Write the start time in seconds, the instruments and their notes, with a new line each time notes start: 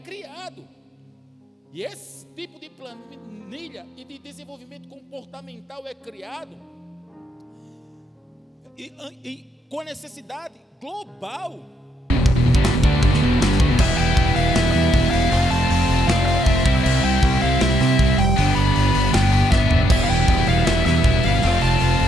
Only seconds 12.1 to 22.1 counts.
Already playing: pipe organ E3 B3 G4 B4
12.16 fingered electric bass E1, distorted electric guitar E2 B2
12.26 kick, open hi-hat
12.35 fingered electric bass E1, distorted electric guitar E2 B2
12.45 fingered electric bass E1, distorted electric guitar E2 B2
12.54 fingered electric bass G1, distorted electric guitar G2 D3 G3, kick
12.64 snare, open hi-hat
12.74 fingered electric bass E1, distorted electric guitar E2 B2
12.83 fingered electric bass D2, distorted electric guitar D3 A3 D4, kick
13.02 fingered electric bass G1, distorted electric guitar G2 D3, kick, open hi-hat
13.12 fingered electric bass D2, distorted electric guitar D3 A3, snare
13.21 fingered electric bass E1, distorted electric guitar E2 B2 E3
13.39 fingered electric bass G1, distorted electric guitar G2 D3 G3, snare, open hi-hat
13.52 snare
13.59 fingered electric bass D2, distorted electric guitar D3 A3, kick
13.69 fingered electric bass E1, distorted electric guitar E2 B2
13.79 fingered electric bass E1, distorted electric guitar E2 B2 E3 B3 E4, overdriven electric guitar G3, pipe organ E4 G4 B4 G5, lead electric guitar E5, kick, crash
13.85 distorted electric guitar B3 E4
13.94 fingered electric bass E1, distorted electric guitar B3 E4, lead electric guitar G5
13.98 distorted electric guitar B3 E4, open hi-hat
14.09 distorted electric guitar B3 E4
14.17 fingered electric bass E1, distorted electric guitar B3 E4, kick, open hi-hat
14.25 distorted electric guitar B3 E4
14.32 distorted electric guitar B3 E4
14.36 fingered electric bass E1, lead electric guitar F5, open hi-hat
14.41 distorted electric guitar B3 E4
14.47 distorted electric guitar B3 E4
14.54 fingered electric bass E1, distorted electric guitar E2 B2 E3 B3 E4, lead electric guitar E5, snare, open hi-hat
14.62 distorted electric guitar B3 E4
14.71 distorted electric guitar B3 E4, lead electric guitar E5, open hi-hat
14.75 fingered electric bass E2, distorted electric guitar B3 E4
14.86 distorted electric guitar B3 E4
14.94 fingered electric bass E1, distorted electric guitar B3 E4, kick, open hi-hat
15.01 distorted electric guitar B3 E4
15.08 distorted electric guitar B3 E4, lead electric guitar F5
15.13 fingered electric bass E1, distorted electric guitar B3 E4, open hi-hat
15.24 distorted electric guitar B3 E4
15.30 fingered electric bass F1, distorted electric guitar F2 C3 F3 C4 F4, overdriven electric guitar A3, pipe organ F4 A4 C5 A5, open hi-hat
15.37 distorted electric guitar C4 F4
15.46 distorted electric guitar C4 F4
15.51 fingered electric bass F1, distorted electric guitar C4, lead electric guitar A5, open hi-hat
15.55 distorted electric guitar F4
15.61 distorted electric guitar C4 F4
15.68 fingered electric bass F1, distorted electric guitar C4 F4, open hi-hat
15.76 distorted electric guitar C4 F4
15.85 fingered electric bass F1, distorted electric guitar C4 F4
15.90 distorted electric guitar C4, open hi-hat
15.94 distorted electric guitar F4
16.00 distorted electric guitar C4 F4
16.07 fingered electric bass F1, distorted electric guitar F2 C3 F3 C4 F4, lead electric guitar F5, snare, open hi-hat
16.15 distorted electric guitar C4 F4
16.24 distorted electric guitar C4 F4, lead electric guitar F5
16.28 distorted electric guitar C4, open hi-hat
16.34 distorted electric guitar F4
16.39 distorted electric guitar C4 F4
16.43 fingered electric bass F1, lead electric guitar E5, kick, open hi-hat
16.48 distorted electric guitar C4 F4
16.55 distorted electric guitar C4 F4
16.63 fingered electric bass C2, distorted electric guitar C3 G3 C4 E4, pipe organ E4 G4 G5, kick, open hi-hat
16.71 distorted electric guitar C4 E4
16.80 distorted electric guitar C4 E4
16.84 fingered electric bass C2, distorted electric guitar C4, lead electric guitar E5, crash
16.88 distorted electric guitar E4
16.94 distorted electric guitar C4 E4
17.03 fingered electric bass C2, distorted electric guitar C4 E4, lead electric guitar G5, open hi-hat
17.10 distorted electric guitar C4 E4
17.18 distorted electric guitar C4 E4
17.23 fingered electric bass C2, distorted electric guitar C4, kick, open hi-hat
17.27 distorted electric guitar E4
17.32 distorted electric guitar C4 E4
17.40 fingered electric bass C2, distorted electric guitar C3 G3 C4 E4, lead electric guitar F5, open hi-hat
17.48 distorted electric guitar C4 E4
17.56 distorted electric guitar C4 E4
17.61 fingered electric bass C2, distorted electric guitar C4, lead electric guitar E5, snare, open hi-hat
17.65 distorted electric guitar E4
17.71 distorted electric guitar C4 E4
17.80 fingered electric bass C3, distorted electric guitar C4 E4, lead electric guitar E5, snare, open hi-hat
17.87 distorted electric guitar C4 E4
17.94 distorted electric guitar C4 E4
17.99 fingered electric bass C2, distorted electric guitar C4, kick, open hi-hat
18.03 distorted electric guitar E4
18.11 distorted electric guitar C4 E4
18.18 fingered electric bass F1, lead electric guitar G5, open hi-hat
18.36 fingered electric bass G1, distorted electric guitar G2 D3 G3 B3 D4, pipe organ D4 B4, open hi-hat
18.45 distorted electric guitar B3 D4
18.52 distorted electric guitar B3 D4, lead electric guitar B5
18.56 fingered electric bass G1, distorted electric guitar B3, open hi-hat
18.61 distorted electric guitar D4
18.68 distorted electric guitar B3 D4
18.75 fingered electric bass G1, distorted electric guitar B3 D4, open hi-hat
18.82 distorted electric guitar B3 D4
18.89 distorted electric guitar B3 D4
18.95 fingered electric bass G1, distorted electric guitar B3 D4, open hi-hat
19.04 distorted electric guitar B3 D4
19.12 fingered electric bass G1, distorted electric guitar G2 D3 G3 B3 D4, lead electric guitar G5, snare, open hi-hat
19.20 distorted electric guitar B3 D4
19.28 distorted electric guitar B3 D4
19.32 distorted electric guitar B3, lead electric guitar G5, open hi-hat
19.36 distorted electric guitar D4
19.42 distorted electric guitar B3 D4
19.50 fingered electric bass G1, distorted electric guitar B3 D4, lead electric guitar E5, kick, snare
19.58 distorted electric guitar B3 D4
19.65 distorted electric guitar B3 D4
19.71 fingered electric bass F1, distorted electric guitar B3 D4, floor tom
19.81 distorted electric guitar B3 D4
19.89 fingered electric bass E1, distorted electric guitar E2 B2 E3 B3 E4, overdriven electric guitar G3, pipe organ E4 G4 B4, lead electric guitar E5, kick, crash
19.97 distorted electric guitar B3 E4
20.04 distorted electric guitar B3 E4, lead electric guitar F5
20.09 fingered electric bass E1, distorted electric guitar B3, lead electric guitar G5, open hi-hat
20.13 distorted electric guitar E4
20.20 distorted electric guitar B3 E4
20.26 fingered electric bass E1, distorted electric guitar B3 E4, kick, open hi-hat
20.35 distorted electric guitar B3 E4
20.43 distorted electric guitar B3 E4
20.47 fingered electric bass E1, distorted electric guitar B3, lead electric guitar F5, open hi-hat
20.51 distorted electric guitar E4
20.59 distorted electric guitar B3 E4
20.65 fingered electric bass E1, distorted electric guitar E2 B2 E3 B3 E4, lead electric guitar E5, snare, open hi-hat
20.73 distorted electric guitar B3 E4
20.81 distorted electric guitar B3 E4
20.86 fingered electric bass E2, distorted electric guitar B3 E4, lead electric guitar E5, snare, open hi-hat
20.96 distorted electric guitar B3 E4
21.04 fingered electric bass E1, distorted electric guitar B3 E4, kick, open hi-hat
21.12 distorted electric guitar B3 E4
21.19 distorted electric guitar B3 E4
21.23 fingered electric bass G1, distorted electric guitar B3, lead electric guitar F5, open hi-hat
21.28 distorted electric guitar E4
21.34 distorted electric guitar B3 E4
21.41 fingered electric bass F1, distorted electric guitar F2 C3 F3 C4 F4, overdriven electric guitar A3, pipe organ F4 A4 C5 A5, open hi-hat
21.50 distorted electric guitar C4 F4
21.59 fingered electric bass F1, distorted electric guitar C4 F4, lead electric guitar A5, open hi-hat
21.67 distorted electric guitar C4 F4
21.74 distorted electric guitar C4 F4
21.80 fingered electric bass F1, distorted electric guitar C4 F4, open hi-hat
21.90 distorted electric guitar C4 F4
21.98 fingered electric bass F1, distorted electric guitar C4 F4, open hi-hat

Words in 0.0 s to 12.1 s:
criado e esse tipo de planilha e de desenvolvimento comportamental é criado e, e, com necessidade global,